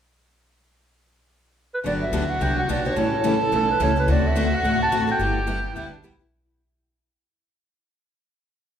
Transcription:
1.74 B4
1.84 G1 D3 F#3 B3 D4 F#4 G4 D5
2.02 E5
2.12 D2 D3 F#3 B3 D4 G4
2.30 F#5
2.40 C2 D3 F#3 B3 D4 G4 G5
2.59 F#5
2.68 B1 D3 F#3 B3 D4 G4 D5
2.85 B3 D4 G4 C#5
2.96 A1 C#3 E3 G3 A3 C#4 E4 G4 A4
3.24 C#3 E3 G3 A3 C#4 E4 G4 A4
3.43 A4
3.52 B1 C#3 E3 G3 A3 C#4 E4 G4 A4
3.71 B4
3.80 C#2 C#3 E3 G3 A3 C#4 E4 G4 A4 C#5
3.96 A3 C#4 G4 B4
4.07 D2 D3 A3 C4 F#4 A4 D5
4.27 E5
4.36 D3 A3 C4 F#4 A4
4.55 F#5
4.63 A1 D3 A3 C4 F#4 A4
4.83 A5
4.92 D3 A3 C4 F#4 A4
5.07 C4 F#4 A4
5.12 G5
5.19 G1 G3 B3 E4 G4
5.47 G3 B3 E4 G4
5.76 D2 G3 B3 E4 G4
5.92 D4
6.04 G3 B3 E4 G4
6.19 B3 E4 G4

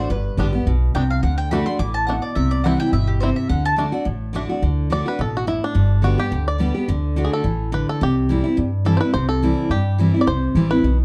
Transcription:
0.00 D4
0.09 G1 G2 B4
0.37 A1 D3 G3 B3 D4 G4
0.53 B3 G4
0.66 B1 B2
0.95 C2 C3 G3 B3 D4 G5
1.10 F5
1.23 D2 D3 F#5
1.38 G5
1.51 D3 A3 D4 F#4 B5
1.66 D4 F#4 C6
1.79 A1 E3 D6
1.94 A5
2.07 B2 A3 D4 F#5
2.22 D5
2.35 C2 C3 E5
2.51 D5
2.64 E3 G3 C4 E4 F#5
2.80 C4 E4 G5
2.93 G1 B2 E5
3.07 G4
3.20 C3 G3 C4 E4 C5
3.36 E5
3.49 D2 D3 F#5
3.65 A5
3.76 D3 A3 D4 F#4
3.92 D4 F#4
4.05 A1 A2
4.33 D3 A3 D4 F#4
4.49 D4 F#4
4.62 D2 D3
4.90 D3 A3 D4 F#4 D5
5.05 D4 F#4 B4
5.19 A1 B2 A4
5.37 F#4
5.47 A2 E4
5.64 D4
5.75 G1 G2
6.02 D3 G3 B3 F#4 G4
6.18 B3 G4
6.32 D2 D3
6.48 D5
6.58 D3 G3 B3 G4
6.74 B3 G4
6.88 D2 D3
7.16 D3 A3 D4 F#4
7.25 G#4
7.33 A4
7.44 A1 E3
7.72 D3 B4
7.89 A4
8.01 C2 C3 G4
8.29 E3 G3 C4 E4
8.44 C4 E4
8.57 G2
8.85 E3 G3 C4 E4 A4
8.97 E4 B4 C5
9.02 C4
9.14 C2 C3 C5
9.29 A4
9.42 E3 G3 C4 E4
9.70 G2 G4
9.98 E3 G3 C4 E4
10.14 C4 E4
10.21 D5
10.27 C2 C3 C5
10.55 A1 E3 G3 C4 E4
10.70 C4 E4 B4
10.83 B1 B2

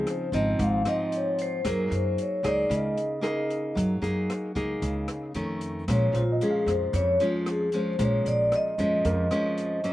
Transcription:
Already playing: C#3 F3 C4 D#4 G#4
0.07 C5, cross-stick, closed hi-hat
0.32 G#1 F3 C4 D#4 D#5, closed hi-hat
0.59 G#1 G#2 F5, kick, closed hi-hat
0.85 F3 C4 D#4 D#5, cross-stick, closed hi-hat
1.12 closed hi-hat
1.17 C#5
1.39 C5, closed hi-hat
1.65 F#2 F#3 A#3 D#4 G#4 A#4, kick, cross-stick, closed hi-hat
1.91 F#2 C5, closed hi-hat
2.18 C#5, closed hi-hat
2.43 C#2 A#3 D#4 G#4 D5, cross-stick, closed hi-hat
2.69 C#2 C#3, kick, closed hi-hat
2.74 D#5
2.98 closed hi-hat
3.21 A#3 D#4 G#4 A#4, cross-stick, closed hi-hat
3.50 closed hi-hat
3.75 F#2 F#3, kick, closed hi-hat
4.02 F#2 A#3 D#4 G#4, closed hi-hat
4.30 cross-stick, closed hi-hat
4.55 C#2 A#3 D#4 G#4, kick, closed hi-hat
4.82 C#2 C#3, kick, closed hi-hat
5.08 cross-stick, closed hi-hat
5.35 F2 D#3 A3 C#4, closed hi-hat
5.61 closed hi-hat
5.88 A#1 A#2 F3 G#3 C#4 C#5, kick, cross-stick, closed hi-hat
6.13 A#1 F4 C5, closed hi-hat
6.32 D#5
6.41 F3 G#3 C#4 G#4, closed hi-hat
6.50 F5
6.66 F2 C5, cross-stick, closed hi-hat
6.93 F2 C#5, kick, closed hi-hat
7.20 F3 G#3 C#4 F4, closed hi-hat
7.46 G#4, cross-stick, closed hi-hat
7.72 F3 G#3 C#4 C5, closed hi-hat
7.99 A#1 A#2 F3 G#3 C#4, kick, closed hi-hat
8.03 C#5
8.25 A#1 D5, closed hi-hat
8.52 D#5, cross-stick, closed hi-hat
8.78 F2 F3 G#3 C#4 D#5, closed hi-hat
9.04 F2 A#4, kick, closed hi-hat
9.31 F3 G#3 C#4, cross-stick, closed hi-hat
9.58 closed hi-hat
9.84 F#3 A#3 C#4, closed hi-hat

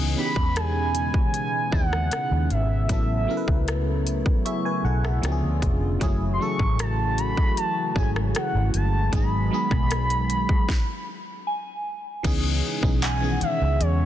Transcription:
Already playing: C#2 B2 C#3 E3 G#3 B3 C#4 D#4 G#4
0.16 E3 B3 C#4 D#4 G4 B5
0.26 G#4
0.36 E2, kick
0.56 G#5 B5, cross-stick, closed hi-hat
0.95 closed hi-hat
1.14 kick
1.34 G#5, closed hi-hat
1.71 D#2 B3 C#4 D#4 E4 G#4 F#5, kick
1.93 cross-stick
2.11 cross-stick, closed hi-hat
2.31 D#2
2.50 G#1 E5, closed hi-hat
2.88 A1 F#3 A3 B3 C#4 E4 A4, kick, closed hi-hat
3.27 F#3 B3 C#4 E4 A#4
3.37 B4
3.48 C#2, kick
3.68 cross-stick, closed hi-hat
4.07 closed hi-hat
4.26 kick
4.45 G#4 E5 C#6, closed hi-hat
4.65 B4 G#5
4.84 B1 A4 F#5
5.04 G#4 E5, cross-stick
5.22 C#2 C#3 D3 F3 B3 C#4 D4 F4 G4, cross-stick, closed hi-hat
5.32 G#4
5.43 D2
5.62 F1, kick, closed hi-hat
6.00 F#1 E3 F#3 A3 C#4 E4 F#4 G#4, kick, closed hi-hat
6.33 C6
6.39 F#3 A3 C#4 E4 A4 C#6
6.59 A1, kick
6.79 A5, cross-stick, closed hi-hat
7.18 B5, closed hi-hat
7.37 kick
7.57 A5, closed hi-hat
7.95 G#1 F#3 G#3 C#4 E4 G#4 G#5, kick
8.02 A3
8.16 cross-stick
8.35 F#5, cross-stick, closed hi-hat
8.54 G#1
8.74 G1 A5, closed hi-hat
9.12 G#1 D#3 F#3 G#3 B3 D#4 G#4 B5, kick, closed hi-hat
9.51 F#3 G#3 B3 D#4 G#4
9.71 B1, kick, cross-stick
9.91 cross-stick, closed hi-hat
10.10 closed hi-hat
10.30 closed hi-hat
10.49 kick
10.69 kick, snare
11.47 G#5
12.23 C#2 B2 C#3 E3 G#3 B3 C#4 D#4 G#4, kick, closed hi-hat, crash
12.82 B1 E3 B3 C#4 D#4 G#4, kick
13.02 F#5 G#5, clap, closed hi-hat
13.21 D#3 E3 B3 C#4 G#4
13.41 E5, muted fingered electric bass stroke, closed hi-hat
13.61 C#2
13.81 E2 C#5, closed hi-hat

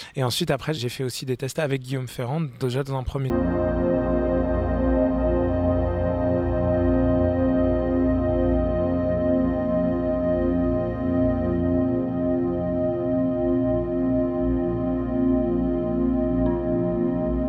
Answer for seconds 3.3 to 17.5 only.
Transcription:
Already playing: A#1 F2 C4 F4 C5 D#5
11.59 A#1
14.63 A#3
16.46 C4

